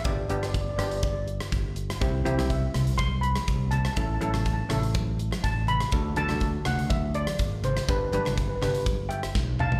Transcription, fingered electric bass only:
X:1
M:4/4
L:1/8
Q:1/4=123
K:Gmix
V:1 name="Fingered electric bass" clef=bass
G,,, G,,,2 G,,,3 G,,,2 | C,, C,,2 C,,3 C,,2 | A,,, A,,,2 A,,,3 A,,,2 | D,, D,,2 D,,3 _A,,,2 |
G,,, G,,,2 G,,,3 B,,,2 |]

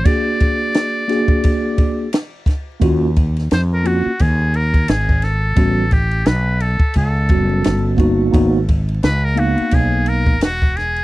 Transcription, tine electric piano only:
X:1
M:4/4
L:1/8
Q:"Swing 16ths" 1/4=87
K:Bbm
V:1 name="Tine electric piano"
[B,=D^FA]3 [B,DFA]3 z2 | [B,DFG] z2 [B,DFG] z4 | [=G,=B,^C^F] z4 [G,B,CF]2 [_B,=B,EF] | [B,_CEG] z2 [B,CEf]3 z2 |]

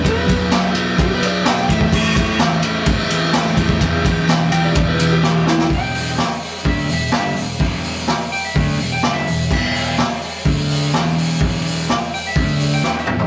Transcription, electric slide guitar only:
X:1
M:4/4
L:1/16
Q:1/4=127
K:Alyd
V:1 name="Electric slide guitar"
B4 z4 =G B =d2 =g2 e2- | e8- e2 z6 | z6 =g =d2 B2 =G2 G E2 | =g8 e2 e2 e2 z2 |
z6 =g e4 g2 e3 | e12 z4 | z6 =g e4 g2 e3 |]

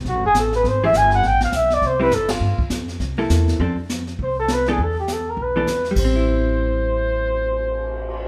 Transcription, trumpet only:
X:1
M:4/4
L:1/16
Q:"Swing" 1/4=203
K:Am
V:1 name="Trumpet"
^F2 ^G2 A2 B2 ^B2 e2 ^g2 ^f2 | g2 f2 e2 d2 c2 B2 A2 F2- | F2 z12 z2 | z8 c2 A2 B2 ^G2 |
A2 G2 A2 _B2 =B6- B z | c16- | c16 |]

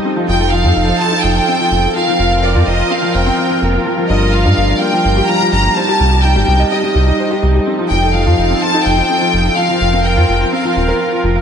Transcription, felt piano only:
X:1
M:4/4
L:1/16
Q:1/4=126
K:Fmix
V:1 name="Felt piano"
C F, F, A F, F, E c F E F, E C F, F, A | F, F, F f B F F, F C F, c C F, F, B, B | F, F, D B, F D F, D B, F, F, G F, F, D B, | c G G, G E G, G, e G, G, G E c G G, G |
C F, F, A F, F, E C F E F, E C F, F, A | F, F, F C B F F, F C F, F, B F F F, f |]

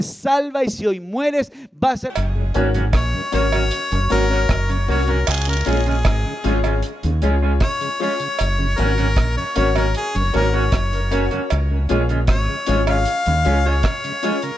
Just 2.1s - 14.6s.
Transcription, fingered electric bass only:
X:1
M:4/4
L:1/16
Q:1/4=77
K:Db
V:1 name="Fingered electric bass" clef=bass
G,,,2 A,,,2 B,,, z A,,,2 z G,,, A,,,2 G,,,2 C,,2 | D,,2 B,,,2 A,,, z A,,,2 z E,, D,,2 z4 | G,,,2 A,,,2 B,,, z A,,,2 z G,,, A,,,2 G,,,3 z | D,,2 B,,,2 A,,, z A,,,2 z E,, D,,2 z4 |]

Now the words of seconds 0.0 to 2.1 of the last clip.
salva y si hoy mueres, vas a